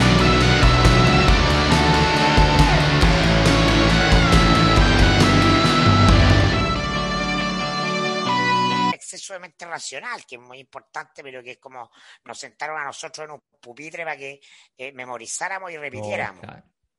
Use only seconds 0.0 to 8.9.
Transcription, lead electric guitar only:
0, 0, Header, 1, 2, 480
1, 0, Start_track
1, 0, Tempo, 437956
1, 1398, Time_signature, 4, 2, 24, 8
1, 9783, End_track
2, 0, Start_track
2, 0, Title_t, "Lead electric guitar"
2, 0, Program_c, 0, 29
2, 25, Note_on_c, 0, 74, 97
2, 217, Note_off_c, 0, 74, 0
2, 230, Note_on_c, 0, 76, 101
2, 460, Note_off_c, 0, 76, 0
2, 465, Note_on_c, 0, 78, 114
2, 675, Note_off_c, 0, 78, 0
2, 679, Note_on_c, 0, 76, 123
2, 1403, Note_off_c, 0, 76, 0
2, 1407, Note_on_c, 0, 74, 115
2, 1878, Note_on_c, 0, 69, 86
2, 1897, Note_off_c, 0, 74, 0
2, 3034, Note_off_c, 0, 69, 0
2, 3807, Note_on_c, 0, 73, 92
2, 4294, Note_off_c, 0, 73, 0
2, 4308, Note_on_c, 0, 78, 112
2, 4537, Note_off_c, 0, 78, 0
2, 4556, Note_on_c, 0, 76, 105
2, 5209, Note_off_c, 0, 76, 0
2, 5274, Note_on_c, 0, 79, 124
2, 5499, Note_off_c, 0, 79, 0
2, 5507, Note_on_c, 0, 78, 114
2, 5732, Note_off_c, 0, 78, 0
2, 5736, Note_on_c, 0, 76, 82
2, 6718, Note_on_c, 0, 74, 105
2, 6877, Note_off_c, 0, 76, 0
2, 7163, Note_off_c, 0, 74, 0
2, 7168, Note_on_c, 0, 76, 113
2, 7382, Note_off_c, 0, 76, 0
2, 7406, Note_on_c, 0, 74, 89
2, 8112, Note_off_c, 0, 74, 0
2, 8125, Note_on_c, 0, 74, 92
2, 9085, Note_on_c, 0, 71, 79
2, 9110, Note_off_c, 0, 74, 0
2, 9783, Note_off_c, 0, 71, 0
2, 9783, End_track
0, 0, End_of_file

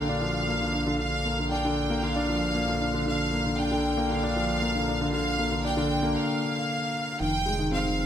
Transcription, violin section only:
0, 0, Header, 1, 2, 480
1, 0, Start_track
1, 0, Tempo, 517241
1, 924, Time_signature, 4, 2, 24, 8
1, 7476, End_track
2, 0, Start_track
2, 0, Title_t, "Violin section"
2, 0, Program_c, 0, 48
2, 0, Note_on_c, 0, 77, 97
2, 912, Note_off_c, 0, 77, 0
2, 923, Note_on_c, 0, 77, 100
2, 1370, Note_off_c, 0, 77, 0
2, 1405, Note_on_c, 0, 79, 90
2, 1884, Note_off_c, 0, 79, 0
2, 1887, Note_on_c, 0, 77, 100
2, 2846, Note_off_c, 0, 77, 0
2, 2857, Note_on_c, 0, 77, 92
2, 3298, Note_off_c, 0, 77, 0
2, 3328, Note_on_c, 0, 79, 90
2, 3805, Note_on_c, 0, 77, 102
2, 3806, Note_off_c, 0, 79, 0
2, 4741, Note_off_c, 0, 77, 0
2, 4752, Note_on_c, 0, 77, 98
2, 5204, Note_off_c, 0, 77, 0
2, 5245, Note_on_c, 0, 79, 90
2, 5715, Note_on_c, 0, 77, 89
2, 5725, Note_off_c, 0, 79, 0
2, 6680, Note_off_c, 0, 77, 0
2, 6691, Note_on_c, 0, 79, 122
2, 7134, Note_off_c, 0, 79, 0
2, 7167, Note_on_c, 0, 77, 105
2, 7476, Note_off_c, 0, 77, 0
2, 7476, End_track
0, 0, End_of_file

